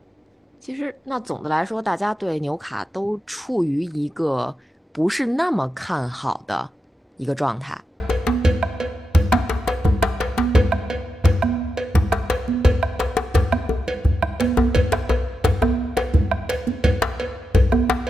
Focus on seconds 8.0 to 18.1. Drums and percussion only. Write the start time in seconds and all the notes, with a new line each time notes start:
8.09 cowbell, djembe slap, djembe tone
8.27 djembe slap, high conga, djembe tone
8.44 bombo low, cowbell, high conga, low conga, djembe bass
8.63 bombo rim, djembe slap, high conga
8.80 bombo rim, cowbell, high conga
9.15 bombo rim, bombo low, cowbell, djembe slap, djembe bass, low conga
9.32 bombo rim, djembe slap, high conga, djembe tone
9.49 djembe slap
9.67 bombo rim, cowbell, djembe slap
9.85 bombo low, djembe tone, low conga, djembe bass
10.02 bombo rim, djembe slap
10.20 cowbell, djembe slap
10.37 djembe slap, djembe tone, high conga
10.55 bombo low, cowbell, high conga, djembe tone, low conga, djembe bass
10.72 bombo rim, djembe slap, high conga
10.90 bombo rim, cowbell, high conga
11.24 bombo rim, bombo low, cowbell, djembe slap, low conga, djembe bass
11.42 bombo rim, djembe tone, high conga
11.77 bombo rim, cowbell
11.95 bombo low, djembe slap, low conga, djembe bass
12.12 bombo rim, djembe slap
12.30 cowbell, djembe slap
12.48 djembe tone, high conga
12.65 bombo low, cowbell, djembe tone, high conga, low conga, djembe bass
12.83 bombo rim
12.99 cowbell, djembe slap
13.17 djembe slap, high conga
13.34 bombo low, cowbell, djembe slap, low conga, djembe bass
13.52 bombo rim, djembe slap, djembe tone, high conga
13.69 djembe slap, djembe tone, high conga
13.87 cowbell, djembe slap, low conga
14.04 bombo low, djembe slap, low conga, djembe bass
14.22 bombo rim, low conga
14.40 bombo rim, cowbell, djembe slap, high conga
14.57 bombo rim, djembe tone, high conga
14.75 bombo low, cowbell, high conga, djembe bass, low conga
14.92 bombo rim, djembe slap, high conga
15.09 bombo rim, cowbell, djembe tone, high conga
15.44 bombo rim, bombo low, cowbell, djembe slap, low conga, djembe bass
15.62 bombo rim, djembe tone, high conga
15.97 bombo rim, cowbell, djembe slap
16.14 bombo low, low conga, djembe bass
16.31 bombo rim
16.49 cowbell, djembe slap
16.67 high conga, djembe tone
16.84 bombo low, cowbell, high conga, low conga, djembe bass
17.02 bombo rim, djembe slap, high conga
17.20 cowbell, high conga
17.54 bombo rim, bombo low, cowbell, djembe slap, djembe bass, low conga
17.72 bombo rim, djembe tone, high conga
17.90 djembe slap
18.07 cowbell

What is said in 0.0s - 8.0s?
其实那总的来说，大家对纽卡都处于一个。不是那么看好的一个状态，